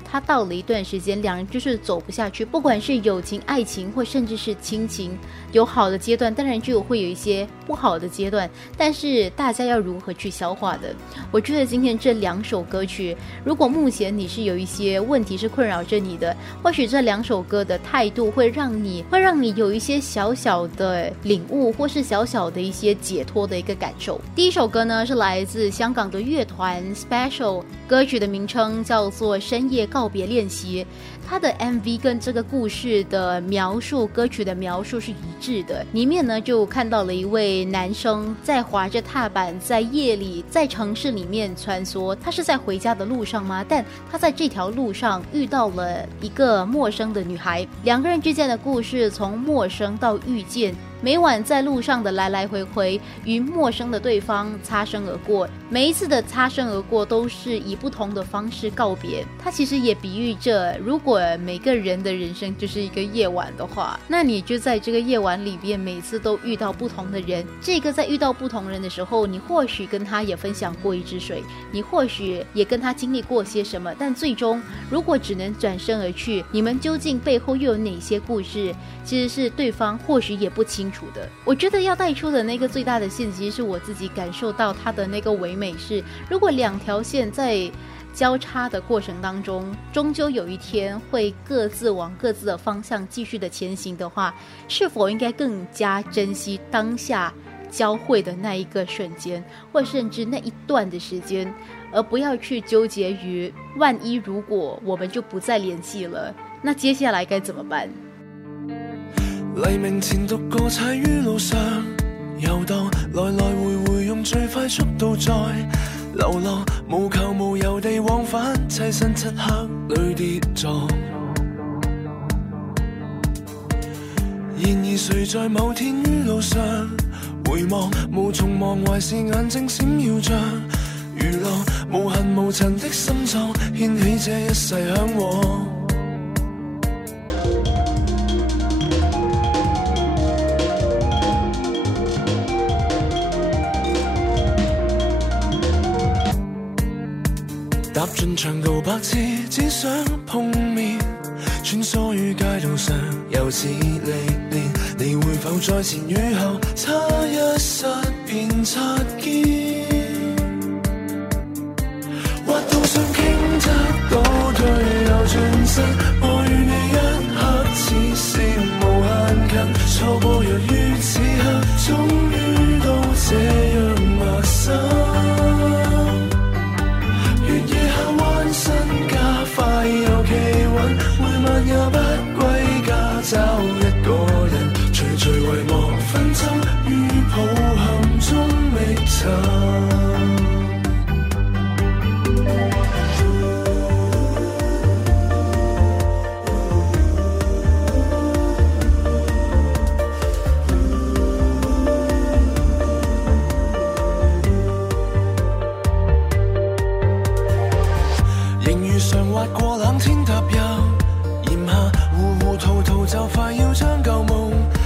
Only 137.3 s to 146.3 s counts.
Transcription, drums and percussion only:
137.34 closed hi-hat
137.37 closed hi-hat
137.41 closed hi-hat
137.44 kick, closed hi-hat
137.48 closed hi-hat
137.51 closed hi-hat
137.65 kick, closed hi-hat, claves
137.76 kick, closed hi-hat
137.86 closed hi-hat
137.97 kick, cabasa
138.07 closed hi-hat
138.18 closed hi-hat
138.28 closed hi-hat, claves
138.39 closed hi-hat
138.49 closed hi-hat
138.60 closed hi-hat
138.70 closed hi-hat
138.81 closed hi-hat, mid tom, claves
138.83 mid tom
138.86 mid tom
138.89 snare, closed hi-hat, mid tom
138.91 mid tom
138.94 mid tom
138.97 mid tom
138.99 closed hi-hat, mid tom
139.12 closed hi-hat
139.23 closed hi-hat
139.30 closed hi-hat
139.33 kick, closed hi-hat
139.37 closed hi-hat
139.44 kick, closed hi-hat, claves
139.54 snare, closed hi-hat
139.65 kick, mid tom, cabasa
139.75 closed hi-hat
139.86 closed hi-hat
139.96 closed hi-hat, claves
140.17 kick, closed hi-hat
140.20 closed hi-hat
140.22 closed hi-hat
140.25 closed hi-hat
140.28 closed hi-hat
140.30 closed hi-hat
140.33 closed hi-hat
140.35 closed hi-hat
140.38 closed hi-hat
140.49 closed hi-hat, cabasa
140.59 snare, claves
140.69 closed hi-hat
140.77 closed hi-hat
140.80 kick, closed hi-hat
140.84 closed hi-hat
140.91 closed hi-hat
141.01 kick, closed hi-hat
141.12 kick, claves
141.17 claves
141.22 snare, closed hi-hat, claves
141.27 claves
141.32 kick, cabasa
141.54 closed hi-hat
141.64 closed hi-hat
141.75 closed hi-hat, claves
141.85 closed hi-hat
141.96 closed hi-hat
142.06 closed hi-hat
142.09 closed hi-hat
142.11 closed hi-hat
142.14 closed hi-hat
142.16 closed hi-hat, mid tom
142.27 snare, closed hi-hat, claves
142.48 closed hi-hat
142.58 closed hi-hat
142.69 kick, closed hi-hat, claves
142.79 kick, closed hi-hat
142.90 snare, closed hi-hat
143.00 kick, mid tom
143.11 closed hi-hat
143.16 claves
143.22 closed hi-hat
143.32 closed hi-hat
143.42 closed hi-hat
143.53 kick, closed hi-hat
143.63 closed hi-hat
143.74 closed hi-hat
143.84 closed hi-hat, cabasa, claves
143.87 cabasa
143.90 cabasa
143.92 snare, closed hi-hat, cabasa
143.95 cabasa
143.97 closed hi-hat, cabasa
144.00 cabasa
144.03 cabasa
144.16 kick, closed hi-hat
144.26 closed hi-hat
144.29 closed hi-hat
144.32 closed hi-hat
144.34 kick, closed hi-hat
144.37 closed hi-hat, claves
144.47 kick, closed hi-hat
144.58 snare, closed hi-hat
144.68 kick, cabasa
144.89 closed hi-hat
145.00 closed hi-hat, claves
145.10 closed hi-hat
145.21 closed hi-hat
145.31 closed hi-hat
145.42 closed hi-hat
145.52 closed hi-hat, mid tom, claves
145.63 snare, closed hi-hat
145.73 closed hi-hat
145.83 closed hi-hat
145.94 closed hi-hat
145.99 closed hi-hat
146.05 kick
146.15 kick, closed hi-hat
146.20 claves
146.25 snare, closed hi-hat

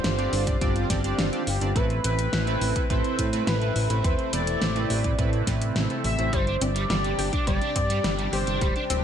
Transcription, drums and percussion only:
0.04 snare, closed hi-hat
0.19 closed hi-hat
0.33 open hi-hat
0.47 kick, closed hi-hat
0.61 kick, closed hi-hat
0.76 closed hi-hat
0.90 kick, snare, closed hi-hat
1.04 closed hi-hat
1.19 snare, closed hi-hat
1.33 closed hi-hat
1.47 open hi-hat
1.61 closed hi-hat
1.76 kick, closed hi-hat
1.90 closed hi-hat
2.04 closed hi-hat
2.19 closed hi-hat
2.33 snare, closed hi-hat
2.47 closed hi-hat
2.61 open hi-hat
2.76 kick, closed hi-hat
2.90 kick, closed hi-hat
3.04 closed hi-hat
3.19 kick, closed hi-hat
3.33 closed hi-hat
3.47 snare, closed hi-hat
3.62 closed hi-hat
3.76 open hi-hat
3.90 closed hi-hat
4.04 kick, closed hi-hat
4.19 closed hi-hat
4.33 closed hi-hat
4.47 closed hi-hat
4.62 snare, closed hi-hat
4.76 closed hi-hat
4.90 open hi-hat
5.04 kick, closed hi-hat
5.19 kick, closed hi-hat
5.33 closed hi-hat
5.47 kick, snare, closed hi-hat
5.62 closed hi-hat
5.76 snare, closed hi-hat
5.90 closed hi-hat
6.04 open hi-hat
6.19 closed hi-hat
6.33 kick, closed hi-hat
6.47 closed hi-hat
6.61 closed hi-hat
6.76 closed hi-hat
6.90 snare, closed hi-hat
7.04 closed hi-hat
7.19 open hi-hat
7.33 kick, closed hi-hat
7.47 kick, closed hi-hat
7.62 closed hi-hat
7.76 kick, closed hi-hat
7.90 closed hi-hat
8.04 snare, closed hi-hat
8.19 closed hi-hat
8.33 open hi-hat
8.47 closed hi-hat
8.61 kick, closed hi-hat
8.76 closed hi-hat
8.90 closed hi-hat

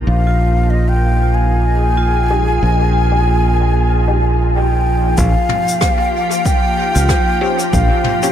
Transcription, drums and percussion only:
5.18 kick, shaker
5.49 mid tom
5.68 shaker
5.81 kick, cross-stick, shaker
6.31 shaker
6.46 kick, shaker
6.96 shaker
7.09 kick, cross-stick, shaker
7.59 shaker
7.73 kick, shaker
8.04 mid tom
8.23 shaker

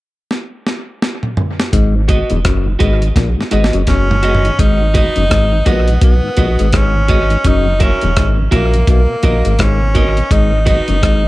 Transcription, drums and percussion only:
0.31 snare
0.67 snare
1.02 snare
1.23 mid tom
1.37 floor tom
1.60 snare
1.73 kick, closed hi-hat
2.09 kick, closed hi-hat
2.30 closed hi-hat
2.45 kick, cross-stick, closed hi-hat
2.80 kick, closed hi-hat
3.02 closed hi-hat
3.16 kick, snare, closed hi-hat
3.41 snare
3.51 closed hi-hat
3.64 snare
3.73 closed hi-hat
3.87 kick, snare, closed hi-hat
4.11 floor tom
4.23 closed hi-hat
4.35 floor tom
4.45 closed hi-hat
4.59 kick, closed hi-hat
4.95 kick, closed hi-hat
5.16 closed hi-hat
5.31 kick, cross-stick, closed hi-hat
5.66 kick, closed hi-hat
5.88 closed hi-hat
6.02 kick, closed hi-hat
6.37 kick, closed hi-hat
6.59 closed hi-hat
6.73 kick, cross-stick, closed hi-hat
7.08 kick, closed hi-hat
7.30 closed hi-hat
7.44 kick, closed hi-hat
7.80 kick, closed hi-hat
8.01 closed hi-hat
8.17 kick, cross-stick, closed hi-hat
8.52 kick, closed hi-hat
8.74 closed hi-hat
8.87 kick, closed hi-hat
9.23 kick, closed hi-hat
9.45 closed hi-hat
9.59 kick, cross-stick, closed hi-hat
9.95 kick, closed hi-hat
10.17 closed hi-hat
10.31 kick, closed hi-hat
10.67 kick, closed hi-hat
10.88 closed hi-hat
11.03 kick, cross-stick, closed hi-hat

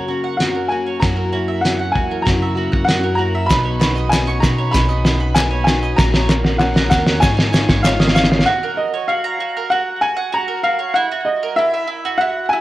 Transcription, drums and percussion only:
0.40 snare, closed hi-hat
1.02 kick, snare, closed hi-hat
1.65 snare, closed hi-hat
1.96 kick
2.27 kick, snare, closed hi-hat
2.73 kick
2.89 snare, closed hi-hat
3.50 kick, snare, closed hi-hat, shaker
3.81 snare, clap, shaker
3.97 shaker
4.13 snare, clap, closed hi-hat, shaker
4.29 shaker
4.43 kick, snare, shaker
4.74 kick, snare, closed hi-hat, shaker
4.90 shaker
5.05 snare, shaker
5.36 snare, clap, closed hi-hat, shaker
5.67 snare, shaker
5.83 shaker
5.98 kick, snare, shaker
6.14 snare
6.29 snare, clap, shaker
6.44 snare
6.59 snare, clap, shaker
6.76 snare, shaker
6.91 kick, snare, shaker
7.06 snare
7.22 kick, snare, shaker
7.39 snare
7.53 snare, shaker
7.69 kick, snare
7.84 snare, clap, shaker
8.00 snare
8.08 snare
8.16 snare, shaker
8.24 snare
8.31 snare, shaker
8.39 snare

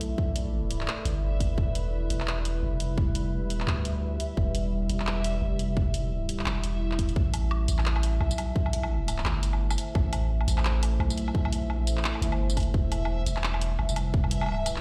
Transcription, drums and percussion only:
0.01 closed hi-hat
0.18 kick
0.36 closed hi-hat
0.71 closed hi-hat
0.81 clap
0.88 clap
1.05 closed hi-hat
1.40 kick, closed hi-hat
1.58 kick
1.75 closed hi-hat
2.10 closed hi-hat
2.20 clap
2.28 clap
2.45 closed hi-hat
2.80 closed hi-hat
2.98 kick
3.15 closed hi-hat
3.50 closed hi-hat
3.60 clap
3.68 clap
3.85 closed hi-hat
4.20 closed hi-hat
4.37 kick
4.55 closed hi-hat
4.90 closed hi-hat
5.00 clap
5.07 clap
5.24 closed hi-hat
5.59 closed hi-hat
5.77 kick
5.94 closed hi-hat
6.29 closed hi-hat
6.39 clap
6.46 clap
6.64 closed hi-hat
6.91 clap
6.99 kick, closed hi-hat
7.09 closed hi-hat
7.16 kick
7.34 closed hi-hat, low woodblock
7.51 low woodblock
7.68 closed hi-hat, tambourine
7.79 clap, low woodblock
7.86 clap
7.96 low woodblock
8.03 closed hi-hat
8.21 low woodblock
8.31 tambourine
8.38 closed hi-hat, low woodblock
8.56 kick
8.66 low woodblock
8.73 closed hi-hat
8.83 low woodblock
9.08 closed hi-hat, tambourine, low woodblock
9.18 clap
9.26 clap, low woodblock
9.43 closed hi-hat, tambourine
9.53 low woodblock
9.71 tambourine, low woodblock
9.78 closed hi-hat, tambourine
9.95 kick, low woodblock
10.13 closed hi-hat, low woodblock
10.41 low woodblock
10.48 closed hi-hat, tambourine
10.58 clap, low woodblock
10.65 clap
10.83 closed hi-hat, low woodblock
11.00 low woodblock
11.10 tambourine
11.18 closed hi-hat
11.28 low woodblock
11.35 kick
11.45 low woodblock
11.53 closed hi-hat
11.70 low woodblock
11.87 closed hi-hat, tambourine
11.97 clap
12.05 clap
12.15 low woodblock
12.22 closed hi-hat, tambourine
12.32 low woodblock
12.50 tambourine
12.57 kick, closed hi-hat, tambourine, low woodblock
12.60 closed hi-hat
12.63 closed hi-hat
12.74 kick
12.92 closed hi-hat, low woodblock
13.05 low woodblock
13.26 closed hi-hat, tambourine
13.37 clap, low woodblock
13.44 clap
13.54 low woodblock
13.61 closed hi-hat
13.79 low woodblock
13.89 tambourine
13.96 closed hi-hat, low woodblock
14.14 kick
14.24 low woodblock
14.31 closed hi-hat
14.41 low woodblock
14.43 low woodblock
14.46 low woodblock
14.49 low woodblock
14.52 low woodblock
14.54 low woodblock
14.66 closed hi-hat, tambourine, low woodblock
14.76 clap

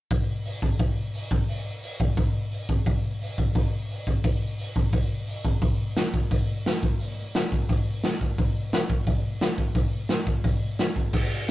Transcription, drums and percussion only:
0.11 kick, open hi-hat
0.45 open hi-hat
0.62 kick
0.79 kick, open hi-hat
1.14 open hi-hat
1.31 kick
1.48 open hi-hat
1.83 open hi-hat
2.00 kick
2.17 kick, open hi-hat
2.52 open hi-hat
2.69 kick
2.86 kick, open hi-hat
3.21 open hi-hat
3.38 kick
3.55 kick, open hi-hat
3.90 open hi-hat
4.07 kick
4.24 kick, open hi-hat
4.59 open hi-hat
4.76 kick
4.92 kick, open hi-hat
5.27 open hi-hat
5.45 kick
5.61 kick, open hi-hat
5.96 snare, open hi-hat
6.14 kick
6.31 kick, open hi-hat
6.66 snare, open hi-hat
6.83 kick
7.00 open hi-hat
7.34 snare, open hi-hat
7.52 kick
7.69 kick, open hi-hat
8.03 snare, open hi-hat
8.21 kick
8.38 kick, open hi-hat
8.73 snare, open hi-hat
8.90 kick
9.07 kick, open hi-hat
9.41 snare, open hi-hat
9.58 kick
9.74 kick, open hi-hat
10.09 snare, open hi-hat
10.27 kick
10.44 kick, open hi-hat
10.79 snare, open hi-hat
10.96 kick
11.13 kick, crash
11.31 open hi-hat

